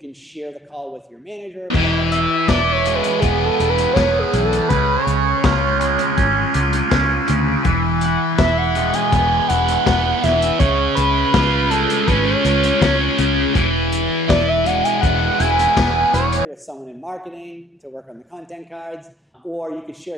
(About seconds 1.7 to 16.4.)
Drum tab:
CC |x---------------|----------------|----------------|----------------|
HH |--x-x-xxx-xxx-xx|x-x-x-xxx-xxx-x-|x-x-x-xxx-xxx-xx|x-x-x-xxx-xxx-x-|
SD |----o-------o---|----o-------o---|----o-------o-o-|----o-------o---|
BD |o---o---o---o---|o---o---o---o---|o---o---o---o---|o---o---o---o---|

CC |----------------|
HH |x-x-x-xxx-xxx-xx|
SD |----o-------o---|
BD |o---o---o---o---|